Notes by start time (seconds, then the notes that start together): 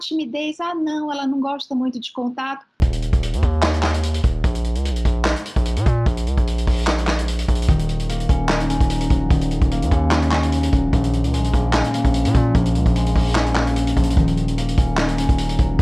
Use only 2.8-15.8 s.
Already playing: A#3 C#4
2.82 D#1, kick, closed hi-hat
2.93 closed hi-hat
3.02 closed hi-hat
3.13 D#1, kick, closed hi-hat
3.23 closed hi-hat
3.33 D#2, closed hi-hat
3.43 D#2, kick, closed hi-hat
3.63 snare, clap
3.74 closed hi-hat
3.83 snare, clap
3.94 closed hi-hat
4.03 closed hi-hat
4.14 closed hi-hat
4.24 D#1, kick, closed hi-hat
4.44 A#1, kick, closed hi-hat
4.55 closed hi-hat
4.64 closed hi-hat
4.75 C#2, closed hi-hat
4.85 closed hi-hat
4.90 A#1
4.96 closed hi-hat
5.05 A#1, kick, closed hi-hat
5.25 snare, clap
5.36 closed hi-hat
5.45 closed hi-hat
5.56 A#1, kick, closed hi-hat
5.65 closed hi-hat
5.76 A#2, closed hi-hat
5.86 A#2, kick, closed hi-hat
6.06 A#1, kick, closed hi-hat
6.17 closed hi-hat
6.27 C#2, closed hi-hat
6.37 A#1, kick, closed hi-hat
6.47 closed hi-hat
6.58 closed hi-hat
6.67 A#1, kick, open hi-hat
6.87 snare, clap, hi-hat pedal
6.98 closed hi-hat
7.07 snare, clap
7.18 closed hi-hat
7.28 closed hi-hat
7.39 closed hi-hat
7.48 A#1, kick, closed hi-hat
7.55 closed hi-hat
7.62 closed hi-hat
7.68 D#1 D#3, kick, closed hi-hat
7.79 closed hi-hat
7.89 closed hi-hat
8.00 closed hi-hat
8.09 A#3, closed hi-hat
8.20 closed hi-hat
8.29 D#1 C#4, kick, closed hi-hat
8.49 D#4, snare, clap
8.60 closed hi-hat
8.70 C#4, closed hi-hat
8.81 D#1, kick, closed hi-hat
8.90 closed hi-hat
9.01 closed hi-hat
9.10 D#1 F#3, kick, closed hi-hat
9.31 D#1 D#3, kick, closed hi-hat
9.41 closed hi-hat
9.51 closed hi-hat
9.62 D#1, kick, closed hi-hat
9.71 A#3, closed hi-hat
9.82 D#2, closed hi-hat
9.91 D#2 C#4, kick, closed hi-hat
10.11 D#4, snare, clap
10.22 closed hi-hat
10.31 C#4, snare, clap
10.43 closed hi-hat
10.52 closed hi-hat
10.63 closed hi-hat
10.73 D#1 F#3, kick, closed hi-hat
10.93 A#1 A#2, kick, closed hi-hat
11.03 closed hi-hat
11.13 closed hi-hat
11.24 C#2, closed hi-hat
11.33 G#3, closed hi-hat
11.39 A#1
11.44 closed hi-hat
11.54 A#1 A#3, kick, closed hi-hat
11.74 C#4, snare, clap
11.84 closed hi-hat
11.94 A#3, closed hi-hat
12.05 A#1, kick, closed hi-hat
12.14 closed hi-hat
12.25 A#2, closed hi-hat
12.35 A#2 F3, kick, closed hi-hat
12.55 A#1 A#2, kick, closed hi-hat
12.66 closed hi-hat
12.75 C#2, closed hi-hat
12.86 A#1, kick, closed hi-hat
12.96 G#3, closed hi-hat
13.06 closed hi-hat
13.16 A#1 A#3, kick, open hi-hat
13.36 C#4, snare, clap, hi-hat pedal
13.47 closed hi-hat
13.56 A#3, snare, clap
13.67 closed hi-hat
13.76 closed hi-hat
13.87 closed hi-hat
13.97 A#1 F3, kick, closed hi-hat
14.04 closed hi-hat
14.10 closed hi-hat
14.17 D#1 D#3, kick, closed hi-hat
14.28 closed hi-hat
14.37 closed hi-hat
14.48 closed hi-hat
14.58 A#3, closed hi-hat
14.69 closed hi-hat
14.78 D#1 C#4, kick, closed hi-hat
14.98 D#4, snare, clap
15.09 closed hi-hat
15.18 C#4, closed hi-hat
15.29 D#1, kick, closed hi-hat
15.38 closed hi-hat
15.49 closed hi-hat
15.59 D#1 F#3, kick, closed hi-hat